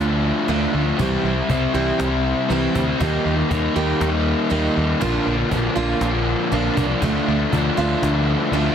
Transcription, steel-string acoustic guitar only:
0.48 D3 A3 D4 F4
0.99 E3 G3 C4 G4
1.74 E3 G3 C4 G4
2.50 E3 G3 C4 G4
3.00 D#3 A#3 D#4 G4
3.76 D#3 A#3 D#4 G4
4.50 D#3 A#3 D#4 G4
5.01 D3 A#3 D4 F4
5.76 D3 A#3 D4 F4
6.52 D3 A#3 D4 F4
7.03 D3 A3 D4 F4
7.77 D3 A3 D4 F4
8.53 D3 A3 D4 F4

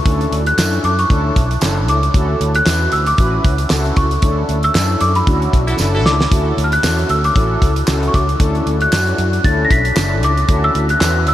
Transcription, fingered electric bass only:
0.06 D2
0.32 D2
0.58 F#2
0.84 F#2
1.10 D2
1.36 B1
1.62 F#1
1.88 C#2
2.14 D2
2.41 D2
2.66 E2
2.92 D2
3.18 A1
3.44 C#2
3.70 C#2
3.97 C#2
4.23 D2
4.49 D2
4.75 F#2
5.01 F#2
5.27 D2
5.53 B1
5.79 F#1
6.05 C#2
6.32 D2
6.57 D2
6.83 E2
7.10 D2
7.36 A1
7.62 C#2
7.88 C#2
8.14 C#2
8.40 D2
8.66 D2
8.92 F#2
9.18 F#2
9.44 D2
9.71 B1
9.97 F#1
10.23 C#2
10.49 D2
10.75 D2
11.01 E2
11.27 D2

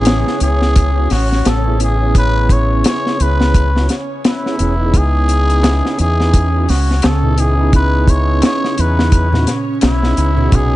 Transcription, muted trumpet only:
Already playing: G#4
0.42 G#4
1.13 F#4
1.48 A4
1.83 G#4
2.18 B4
2.52 C#5
2.86 C#5
3.22 B4
4.27 E4
4.97 G#4
6.01 G#4
6.70 F#4
7.06 A4
7.39 G#4
7.75 B4
8.10 C#5
8.45 C#5
8.81 B4
9.85 E4
10.55 G#4

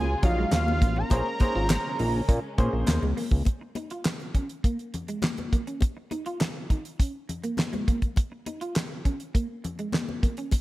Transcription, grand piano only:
0.22 F#3 D#4 F4 C#5
1.10 A#3 C#4 G#4 C5
1.40 A#3 C#4 G#4 C5
2.58 A#3 C#4 G#4 C5

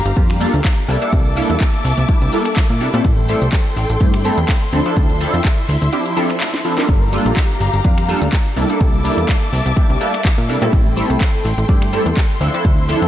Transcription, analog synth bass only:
0.06 G1
0.17 F2
0.54 D2
0.88 C2
1.13 C2
1.50 E2
1.85 C2
1.98 C2
2.22 C2
2.70 A#2
2.81 C3
2.94 A#2
3.05 A1
3.42 C2
3.77 A1
3.90 A1
4.01 G2
4.38 E2
4.73 D2
4.97 D2
5.34 F2
5.69 D2
5.82 D2
6.89 G1
7.26 A#1
7.60 G1
7.74 G1
7.85 F2
8.22 D2
8.57 C2
8.81 C2
9.18 E2
9.53 C2
9.66 C2
9.90 C2
10.38 A#2
10.49 C3
10.62 A#2
10.73 A1
11.10 C2
11.45 A1
11.58 A1
11.69 G2
12.06 E2
12.41 D2
12.65 D2
13.02 F2

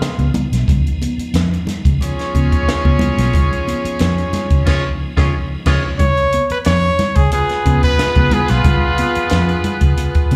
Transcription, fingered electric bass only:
0.01 muted fingered electric bass stroke
0.18 C#2
0.52 B1
0.68 C#2
1.18 muted fingered electric bass stroke
1.34 F2
1.85 C#2
2.35 C#3
2.67 muted fingered electric bass stroke
2.85 C#2
3.18 B1
3.34 C#2
3.85 muted fingered electric bass stroke
4.00 F2
4.51 C#2
4.66 C#2
5.17 C#2
5.66 C#2
5.99 C#2
6.50 muted fingered electric bass stroke
6.66 F2
7.16 C#2
7.66 C#3
7.98 muted fingered electric bass stroke
8.16 C#2
8.50 B1
8.65 C#2
9.16 muted fingered electric bass stroke
9.32 F2
9.81 C#2
10.32 C#3

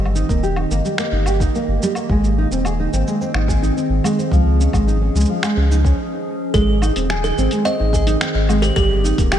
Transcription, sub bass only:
Already playing: G1
0.29 D#1
0.71 G1
1.12 G1
1.68 G1
2.10 G#1
2.51 D#1
2.93 G#1
3.34 G#1
3.90 G#1
4.32 C#2
4.74 G#1
5.15 C#2
5.57 C#2
6.54 G#1
6.96 D#1
7.38 G#1
7.80 G#1
8.35 G#1
8.77 G1
9.19 D#1

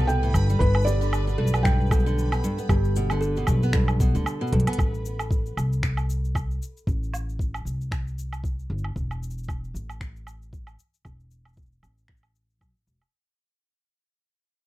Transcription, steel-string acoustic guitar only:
Already playing: B2
0.23 A2
0.35 G2
0.50 G3
0.61 G2
0.87 B2
1.01 D3
1.27 B2
1.38 G2
1.53 B3
1.65 G2
1.91 B2
2.06 D3
2.32 B2
2.44 G2
2.58 B3
2.70 G2
2.96 B2
3.11 D3
3.37 B2
3.48 G2
3.63 B3
3.75 G2
4.01 B2
4.15 D3
4.41 B2
4.53 G2
4.67 B3

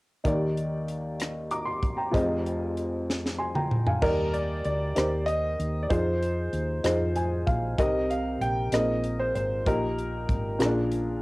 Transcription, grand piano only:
4.02 A#4
4.33 D5
4.65 D5
5.26 D#5
5.83 D5
5.90 C5
7.80 D#5
8.10 F5
8.41 G5
8.74 D#5
9.20 C5
9.35 C5
9.67 A#4

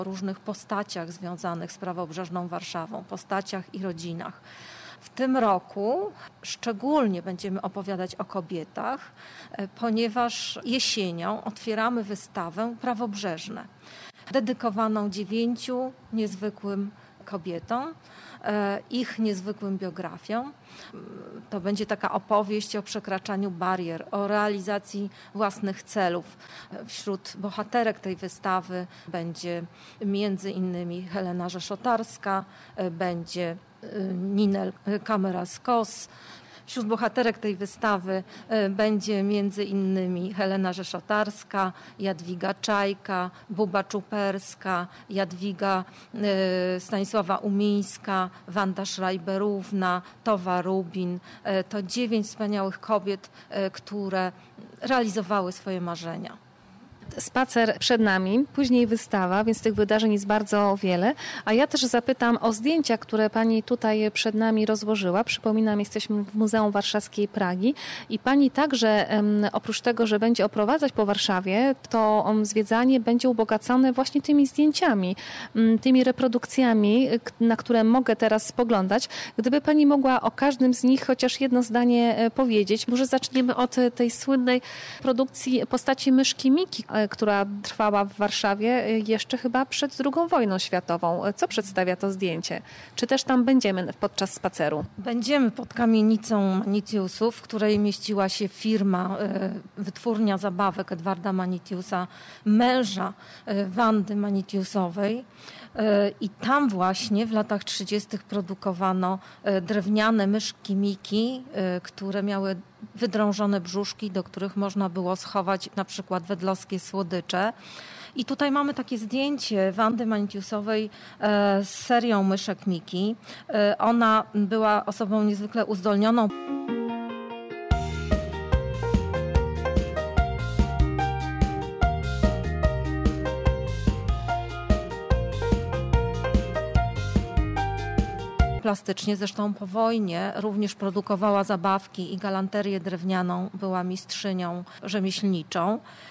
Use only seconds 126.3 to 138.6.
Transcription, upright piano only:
Already playing: C#4
126.47 C#4
126.68 A#3
127.71 F5
128.11 D#5
128.52 C5
128.83 A#4
129.13 C5
129.35 A#4
129.65 C5
129.96 D#5
130.17 F5
130.99 G5
131.81 F5
132.23 D#5
132.63 D#5
133.25 C5
133.45 C5
134.28 F5
134.70 D#5
135.10 C5
135.42 A#4
135.72 C5
135.93 A#4
136.24 C5
136.55 D#5
136.76 F5
137.56 G5
138.39 F5

